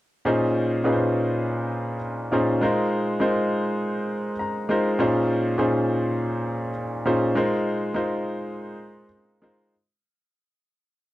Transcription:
grand piano
0.25 A#2 C#4 D#4 F4 G#4 C5
0.84 A#2 C#4 D#4 F4 G#4 B4
0.92 C5
2.32 A#2 C#4 D#4 F4 G#4 C5
2.61 G#3 D#4 F4 A#4 C5
3.20 G#3 D#4 F4 A#4 C5
4.39 A#5
4.69 G#3 D#4 F4 A#4 C5
4.99 A#2 C#4 D#4 F4 G#4 C5
5.58 A#2 C#4 D#4 F4 G#4 C5
7.05 A#2 C#4 D#4 F4 G#4 C5
7.35 G#3 D#4 F4 A#4 C5
7.94 G#3 D#4 F4 A#4 C5
9.42 G#3 D#4 F4 A#4 C5

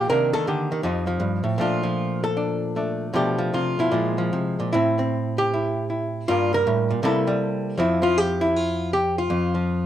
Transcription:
hollow-body jazz guitar
0.09 C3 D#3 A#3 D4 A#4
0.33 D#3 A4
0.47 D3 G4
0.72 D#3
0.83 F2 F3 C4 D#4
1.07 F3
1.20 G2
1.44 A2
1.58 A#2 F3 A3 D4 F4
1.83 F3
2.24 A4
2.37 D4
2.76 A3 D4
3.14 B2 F3 A3 D4 G4
3.38 F3
3.54 C3 F4
3.79 B2 E4
3.91 A#2 F3 G#3
4.18 F3
4.33 C3
4.60 A#2
4.73 A2 C4 E4
4.99 C4
5.38 G4
5.54 E4
5.90 E4
6.28 G2 G3 A#3 D4 F4
6.53 G3 A#4
6.67 A2
6.90 A#2
7.03 C3 G3 A#3 E4 A4
7.27 G3
7.78 F2 F3 C4 E4
8.02 F3 F4
8.18 G4
8.41 E4
8.56 F4
8.93 G4
9.18 F4
9.30 F2
9.55 F3

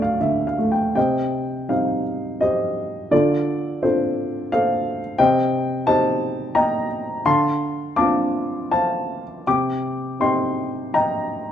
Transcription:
grand piano
Already playing: D2 D3 A3 C4 G4 D5
0.02 F5
0.20 D3 E5
0.47 F5
0.58 A3
0.72 G5
0.95 C3 C5 D#5 G5
1.69 G3 C4 D#4 C5 F5
2.41 G4 C5 D#5
3.11 D3 F4 A4 D5
3.83 C4 D4 F4 A4 C5
4.52 A4 C5 F5
5.18 C3 C5 D#5 G5
5.87 C4 D#4 G4 C5 D#5 A5
6.55 D#5 G5 A#5
7.26 D3 F5 A5 C6
7.96 C4 D4 F4 F5 A5 D6
8.71 C5 F5 A5
9.47 C3 G5 D6
10.20 C4 D#4 G4 D#5 G5 C6
10.94 D#5 G5 A#5

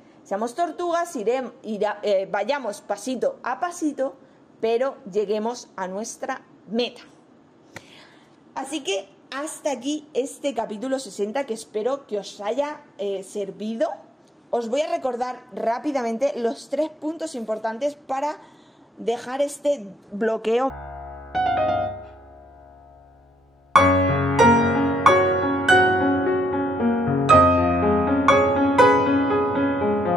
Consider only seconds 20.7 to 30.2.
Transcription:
grand piano
Already playing: C#2 G#3 C#4 G#4 F5
21.35 F#5
21.46 F5
21.57 D#5
21.68 F5
23.76 F#2 C#5 C#6
24.09 C#3
24.39 A#3 A#4 A#5
24.75 C#4
25.06 F#4 C#5 C#6
25.42 C#4
25.68 F#4 F#5 F#6
26.00 C#4
26.26 F#4
26.53 C#4
26.80 A#3
27.07 C#3
27.29 F2 D#5 D#6
27.58 F3
27.82 G#3
28.07 C#4
28.28 G#4 C#5 C#6
28.56 C#4
28.78 G#4 B4 B5
29.06 C#4
29.30 G#4
29.55 C#4
29.81 G#3
30.05 F3

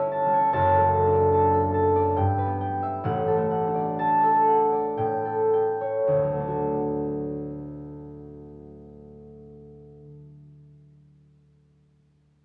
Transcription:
harp
Already playing: G1 G2 G3 E4 C#5 E5 A5
0.00 C#4
0.12 A5
0.26 G3
0.34 C#5
0.53 F#1 F#2 A5
0.74 A4
0.80 F#3
0.93 A5
1.07 D4
1.13 D5
1.33 A5
1.53 A4
1.74 A5
1.96 D5
2.16 G2 G5
2.38 B4
2.46 B3
2.61 G5
2.82 E5
3.04 A1 A2 F#5
3.27 A4
3.36 A3
3.51 F#5
3.67 D4
3.75 D5
3.99 A5
4.24 A4
4.47 F#5
4.72 D5
4.97 A2 G5
5.25 A4
5.53 G5
5.81 C#5
6.07 D2
6.16 A2
6.23 F#3
6.32 A3
6.40 D4
6.48 F#4

